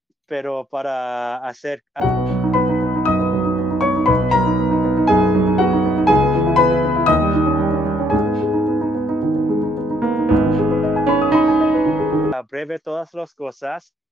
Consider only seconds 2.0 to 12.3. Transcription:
<<
  \new Staff \with { instrumentName = "Grand piano" } { \time 4/4 \key b \major \tempo 4 = 117 <fis' fis''>4 <b' b''>4 <dis'' dis'''>4. <cis'' cis'''>8 | <b' b''>8 <ais' ais''>4. <gis' gis''>4 <fis' fis''>4 | \key gis \minor <gis' gis''>4 <b' b''>4 <dis'' dis'''>2 | <gis' gis''>2. r8 ais8 |
b4. cis'8 dis'2 | }
  \new Staff \with { instrumentName = "Grand piano" } { \time 4/4 \key b \major b,,16 b16 fis16 dis'16 b16 dis'16 b16 dis'16 fis,16 b16 fis16 dis'16 b16 dis'16 b16 dis'16 | b,,16 b16 fis16 dis'16 b16 dis'16 b16 dis'16 fis,16 b16 fis16 dis'16 b16 dis'16 b16 dis'16 | \key gis \minor cis,16 b16 e16 e'16 b16 e'16 b16 e'16 dis,16 g16 dis16 cis'16 g16 cis'16 g16 cis'16 | gis,16 b16 gis16 dis'16 b16 dis'16 b16 dis'16 dis16 b16 gis16 dis'16 b16 dis'16 b16 dis'16 |
<gis,, gis,>16 dis16 gis'16 b'16 dis''16 gis''16 b''16 dis'''16 b''16 gis''16 dis''16 b'16 dis16 gis'16 dis16 gis'16 | }
>>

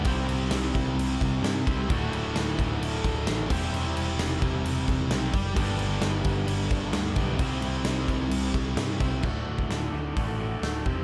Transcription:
<<
  \new Staff \with { instrumentName = "Distorted electric guitar" } { \time 4/4 \key d \mixolydian \tempo 4 = 131 <c g c' e' g' c''>2.~ <c g c' e' g' c''>8 <c g c' e' g' c''>8 | <d, a, d a fis'>2.~ <d, a, d a fis'>8 <c g c' e' g' c''>8~ | <c g c' e' g' c''>2. <c g c' e' g' c''>8 r8 | <g, d g b d' g'>2.~ <g, d g b d' g'>8 <g, d g b d' g'>8 |
<c g c' e' g' c''>2.~ <c g c' e' g' c''>8 <c g c' e' g' c''>8 | <d, a, d a fis'>2 <d, a, d a fis'>4. <c g c' e' g' c''>8 | }
  \new Staff \with { instrumentName = "Distorted electric guitar" } { \time 4/4 \key d \mixolydian <c g c' e' g' c''>1 | <d, a, d a fis'>2.~ <d, a, d a fis'>8 <c g c' e' g' c''>8~ | <c g c' e' g' c''>2.~ <c g c' e' g' c''>8 r8 | <g, d g b d' g'>1 |
<c g c' e' g' c''>1 | r1 | }
  \new Staff \with { instrumentName = "Clean electric guitar" } { \clef bass \time 4/4 \key d \mixolydian r1 | r1 | r1 | r1 |
r1 | d,4 d8 a,8 d8 a,8 a8 c8 | }
  \new Staff \with { instrumentName = "Picked electric bass" } { \clef bass \time 4/4 \key d \mixolydian c,8 c,8 c,8 c,8 c,8 c,8 g,8 c,8 | d,,8 d,,8 d,,8 d,,8 d,,8 d,,8 a,,8 e,,8 | e,,8 e,,8 e,,8 e,,8 e,,8 e,,8 b,,8 fis,,8 | g,,8 g,,8 g,,8 g,,8 g,,8 g,,8 d,8 b,,8 |
c,8 c,8 c,8 c,8 c,8 c,8 g,8 c,8 | d,,8 d,,8 d,,8 d,8 a,,4 d,,8 e,,8 | }
  \new DrumStaff \with { instrumentName = "Drums" } \drummode { \time 4/4 <cymc bd>8 cymc8 <cymc sn>8 <cymc bd>8 cymc8 <cymc bd>8 <cymc sn>8 <cymc bd>8 | <cymc bd>8 cymc8 <cymc sn>8 <cymc bd>8 cymc8 <cymc bd>8 <cymc sn>8 <cymc bd>8 | cymc8 cymc8 <cymc sn>8 <cymc bd>8 cymc8 <cymc bd>8 <cymc sn>8 <cymc bd>8 | <cymc bd>8 cymc8 <cymc sn>8 <cymc bd>8 cymc8 <cymc bd>8 <cymc sn>8 <cymc bd>8 |
<cymc bd>8 cymc8 <cymc sn>8 <cymc bd>8 cymc8 <cymc bd>8 <cymc sn>8 <cymc bd>8 | <cymc bd>8. bd16 <hho sn>4 <hho bd>4 <hho sn>8 bd8 | }
>>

